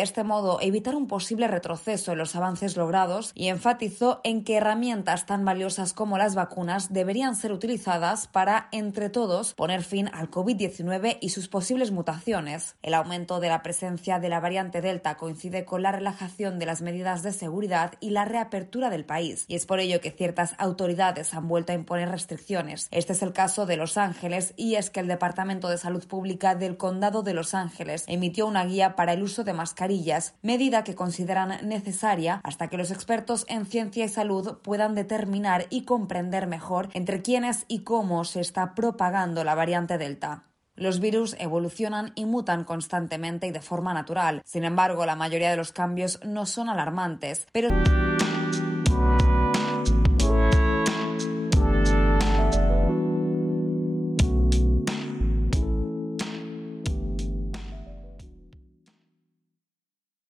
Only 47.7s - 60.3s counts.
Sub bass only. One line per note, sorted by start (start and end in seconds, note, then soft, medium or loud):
47.70 47.82 E1 loud
48.87 49.44 B1 loud
49.86 50.15 A1 loud
50.20 50.49 A1 loud
51.53 52.49 G1 loud
52.53 52.86 F#1 loud
54.20 54.77 B1 loud
55.20 55.48 A1 medium
55.53 55.82 A1 loud
56.86 57.82 G1 loud
57.86 58.21 F#1 medium
58.19 58.48 E1 loud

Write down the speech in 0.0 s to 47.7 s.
este modo evitar un posible retroceso en los avances logrados y enfatizó en que herramientas tan valiosas como las vacunas deberían ser utilizadas para, entre todos, poner fin al COVID-19 y sus posibles mutaciones. El aumento de la presencia de la variante Delta coincide con la relajación de las medidas de seguridad y la reapertura del país, y es por ello que ciertas autoridades han vuelto a imponer restricciones. Este es el caso de Los Ángeles y es que el Departamento de Salud Pública del Condado de Los Ángeles emitió una guía para el uso de mascarillas, medida que consideran necesaria hasta que los expertos en ciencia y salud puedan determinar y comprender mejor entre quiénes y cómo se está propagando la variante Delta. Los virus evolucionan y mutan constantemente y de forma natural. Sin embargo, la mayoría de los cambios no son alarmantes, pero